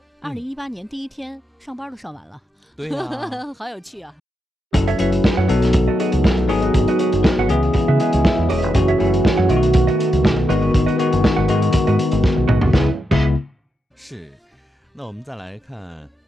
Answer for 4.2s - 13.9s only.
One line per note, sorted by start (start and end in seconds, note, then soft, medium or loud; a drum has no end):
4.73 4.93 F#1 loud
4.73 5.48 E3 medium
4.73 4.92 F#3 medium
4.73 6.47 A3 medium
4.73 4.92 C#4 medium
4.73 5.48 C#4 medium
4.73 4.92 E4 medium
4.73 7.47 F#4 medium
4.73 4.92 A4 medium
4.73 muted clean electric guitar stroke soft
4.73 kick loud
4.73 closed hi-hat medium
4.87 4.98 A4 medium
4.87 4.98 C#5 medium
4.87 4.99 E5 medium
4.87 closed hi-hat soft
4.98 5.18 F#1 medium
4.98 5.35 F#3 medium
4.98 5.35 C#4 medium
4.98 5.35 E4 medium
4.98 5.13 A4 medium
4.98 5.35 B4 medium
4.98 5.12 C#5 medium
4.98 5.11 E5 medium
4.98 closed hi-hat medium
5.12 muted clean electric guitar stroke soft
5.12 closed hi-hat soft
5.24 muted clean electric guitar stroke soft
5.24 kick loud
5.24 snare loud
5.37 5.47 F#2 medium
5.37 5.48 A4 medium
5.37 5.49 C#5 medium
5.37 5.50 F#5 medium
5.48 5.87 B1 medium
5.48 7.47 D#3 medium
5.48 6.29 F#3 medium
5.48 6.29 B3 medium
5.48 8.71 B3 medium
5.48 5.98 D#4 medium
5.48 5.62 F#4 medium
5.48 5.62 A4 medium
5.48 5.99 A4 loud
5.48 5.62 D#5 medium
5.48 closed hi-hat medium
5.62 muted clean electric guitar stroke soft
5.62 snare soft
5.62 closed hi-hat medium
5.73 muted clean electric guitar stroke soft
5.73 kick loud
5.73 closed hi-hat medium
5.88 5.99 F#4 medium
5.88 5.99 A4 medium
5.88 6.00 D#5 medium
5.99 6.23 D#4 medium
5.99 6.16 F#4 medium
5.99 6.23 G#4 medium
5.99 6.13 A4 medium
5.99 6.12 D#5 medium
5.99 closed hi-hat medium
6.12 6.22 C#2 medium
6.12 muted clean electric guitar stroke soft
6.12 closed hi-hat medium
6.24 6.50 B1 medium
6.24 6.48 D#4 medium
6.24 6.72 A4 medium
6.24 muted clean electric guitar stroke soft
6.24 kick loud
6.24 snare loud
6.37 muted clean electric guitar stroke soft
6.37 closed hi-hat soft
6.48 6.69 G#1 loud
6.48 6.89 F#3 medium
6.48 7.48 G#3 medium
6.48 6.89 B3 medium
6.48 6.90 D#4 medium
6.48 6.63 F#4 medium
6.48 6.90 G#4 loud
6.48 6.62 B4 medium
6.48 6.62 D#5 medium
6.48 open hi-hat soft
6.62 6.74 F#4 soft
6.62 6.74 B4 medium
6.62 6.75 D#5 medium
6.62 closed hi-hat soft
6.74 6.85 G#1 loud
6.74 muted clean electric guitar stroke soft
6.74 kick loud
6.74 closed hi-hat medium
6.88 6.99 F#4 medium
6.88 7.00 B4 medium
6.88 7.00 D#5 medium
6.88 closed hi-hat soft
6.99 7.13 F#4 medium
6.99 7.23 G#4 medium
6.99 7.13 B4 medium
6.99 7.23 C#5 medium
6.99 7.12 D#5 medium
6.99 closed hi-hat medium
7.13 7.22 F#1 medium
7.13 muted clean electric guitar stroke medium
7.13 closed hi-hat soft
7.23 7.72 F#4 medium
7.23 7.71 B4 medium
7.23 muted clean electric guitar stroke soft
7.23 kick loud
7.23 snare loud
7.38 7.47 G#1 medium
7.38 7.50 F#4 medium
7.38 7.50 B4 medium
7.38 7.51 F#5 medium
7.48 7.68 C#2 loud
7.48 8.73 C#3 medium
7.48 8.29 E3 medium
7.48 8.73 G#3 medium
7.48 8.29 B3 medium
7.48 8.30 C#4 medium
7.48 8.73 E4 medium
7.48 8.00 G#4 loud
7.48 7.63 G#4 medium
7.48 7.63 B4 medium
7.48 7.63 E5 medium
7.48 closed hi-hat medium
7.63 closed hi-hat soft
7.73 muted fingered electric bass stroke soft
7.73 muted clean electric guitar stroke soft
7.73 kick loud
7.73 closed hi-hat medium
7.88 7.97 C#3 loud
7.88 8.00 G#4 medium
7.88 8.00 B4 medium
7.88 8.00 E5 medium
8.00 8.14 G#4 medium
8.00 8.13 B4 medium
8.00 8.24 D#5 medium
8.00 8.12 E5 medium
8.00 8.24 G#5 medium
8.00 closed hi-hat medium
8.13 8.22 C#2 medium
8.13 muted clean electric guitar stroke soft
8.13 closed hi-hat medium
8.25 8.49 B4 medium
8.25 8.48 E5 medium
8.25 muted clean electric guitar stroke soft
8.25 kick loud
8.25 snare loud
8.38 8.47 E2 medium
8.38 muted clean electric guitar stroke soft
8.49 8.63 E1 medium
8.49 8.63 G#4 medium
8.49 8.97 G#4 medium
8.49 8.62 B4 medium
8.49 8.97 C#5 medium
8.49 8.62 E5 loud
8.49 open hi-hat medium
8.62 8.72 F1 medium
8.62 8.74 G#4 medium
8.62 8.75 B4 medium
8.62 8.74 E5 medium
8.62 closed hi-hat soft
8.74 8.94 F#1 loud
8.74 8.92 E3 medium
8.74 9.49 E3 medium
8.74 8.92 A3 medium
8.74 10.48 A3 medium
8.74 8.93 C#4 medium
8.74 9.49 C#4 medium
8.74 10.48 F#4 medium
8.74 8.93 F#4 medium
8.74 muted clean electric guitar stroke soft
8.74 kick loud
8.74 closed hi-hat medium
8.88 8.98 A4 medium
8.88 8.99 C#5 medium
8.88 8.99 E5 medium
8.88 closed hi-hat soft
8.98 9.19 F#1 medium
8.98 9.35 E3 medium
8.98 9.35 A3 medium
8.98 9.35 C#4 medium
8.98 9.36 E4 medium
8.98 9.13 A4 medium
8.98 9.12 C#5 medium
8.98 9.11 E5 medium
8.98 closed hi-hat medium
9.13 muted clean electric guitar stroke soft
9.13 closed hi-hat soft
9.24 muted clean electric guitar stroke soft
9.24 kick loud
9.24 snare loud
9.37 9.47 F#2 medium
9.37 9.49 A4 medium
9.37 9.50 C#5 medium
9.37 9.50 F#5 medium
9.49 9.87 B1 loud
9.49 10.30 D#3 loud
9.49 12.70 D#3 medium
9.49 10.30 A3 medium
9.49 12.70 B3 medium
9.49 10.30 B3 medium
9.49 9.56 F4 medium
9.49 9.63 F#4 medium
9.49 9.62 A4 medium
9.49 9.61 D#5 medium
9.49 closed hi-hat medium
9.56 10.33 F#4 loud
9.62 muted clean electric guitar stroke soft
9.62 closed hi-hat medium
9.73 muted clean electric guitar stroke soft
9.73 kick loud
9.73 closed hi-hat medium
9.87 9.97 F#4 medium
9.87 9.97 A4 medium
9.87 9.98 D#5 medium
9.87 closed hi-hat soft
9.98 10.12 F#4 medium
9.98 10.11 A4 medium
9.98 10.10 D#5 medium
9.98 closed hi-hat medium
10.12 10.25 C#2 medium
10.12 muted clean electric guitar stroke soft
10.12 closed hi-hat medium
10.24 10.44 B1 medium
10.24 muted clean electric guitar stroke soft
10.24 kick loud
10.24 snare medium
10.37 muted clean electric guitar stroke soft
10.49 10.68 G#1 loud
10.49 10.90 D#3 medium
10.49 10.90 G#3 medium
10.49 12.72 G#3 medium
10.49 10.90 B3 medium
10.49 10.61 F#4 medium
10.49 12.71 F#4 medium
10.49 10.90 F#4 loud
10.49 10.61 B4 medium
10.49 10.60 D#5 medium
10.49 open hi-hat medium
10.61 10.72 F#4 medium
10.61 10.72 B4 medium
10.61 10.73 D#5 medium
10.61 closed hi-hat soft
10.73 10.85 G#1 medium
10.73 muted clean electric guitar stroke soft
10.73 kick loud
10.73 closed hi-hat medium
10.86 10.97 F#4 medium
10.86 10.98 B4 medium
10.86 10.98 D#5 medium
10.86 closed hi-hat soft
10.98 11.35 D#3 medium
10.98 11.35 G#3 medium
10.98 11.35 B3 medium
10.98 11.12 F#4 medium
10.98 11.35 F#4 medium
10.98 11.11 B4 medium
10.98 11.10 D#5 medium
10.98 closed hi-hat medium
11.12 11.22 F#1 loud
11.12 closed hi-hat soft
11.23 muted clean electric guitar stroke soft
11.23 kick loud
11.23 snare loud
11.37 11.47 G#1 loud
11.37 11.47 F#4 medium
11.37 11.48 B4 medium
11.37 11.49 F#5 medium
11.48 11.68 G#2 medium
11.48 12.19 D#3 medium
11.48 12.20 G#3 medium
11.48 12.20 B3 medium
11.48 11.62 F#4 medium
11.48 12.20 F#4 loud
11.48 11.61 B4 medium
11.48 11.61 D#5 medium
11.48 closed hi-hat medium
11.62 closed hi-hat medium
11.73 muted clean electric guitar stroke soft
11.73 muted fingered electric bass stroke soft
11.73 kick loud
11.73 closed hi-hat loud
11.87 11.96 G#2 loud
11.87 11.97 F#4 medium
11.87 11.97 B4 medium
11.87 11.98 D#5 loud
11.87 closed hi-hat soft
11.98 muted clean electric guitar stroke soft
11.98 closed hi-hat medium
12.12 12.21 G#1 loud
12.12 muted clean electric guitar stroke soft
12.12 closed hi-hat medium
12.24 muted clean electric guitar stroke soft
12.24 kick loud
12.24 snare soft
12.37 12.46 B1 medium
12.37 muted clean electric guitar stroke soft
12.48 12.59 B1 medium
12.48 12.61 F#4 medium
12.48 12.60 B4 medium
12.48 12.60 D#5 loud
12.48 mid tom medium
12.61 12.71 C2 medium
12.61 12.73 F#4 soft
12.61 12.73 B4 medium
12.61 12.73 D#5 medium
12.61 floor tom medium
12.73 12.88 C#2 medium
12.73 12.97 C#3 medium
12.73 12.88 C#3 medium
12.73 12.96 G#3 medium
12.73 12.88 G#3 medium
12.73 12.96 B3 medium
12.73 12.88 B3 medium
12.73 12.96 E4 medium
12.73 12.88 E4 medium
12.73 12.89 G#4 medium
12.73 12.89 B4 medium
12.73 12.90 E5 medium
12.73 kick loud
12.73 snare medium
13.11 13.35 C#2 loud
13.11 13.35 C#3 medium
13.11 13.35 G#3 medium
13.11 13.35 B3 medium
13.11 13.35 E4 medium
13.11 13.26 G#4 medium
13.11 13.26 B4 medium
13.11 13.26 E5 loud
13.11 kick loud
13.11 crash medium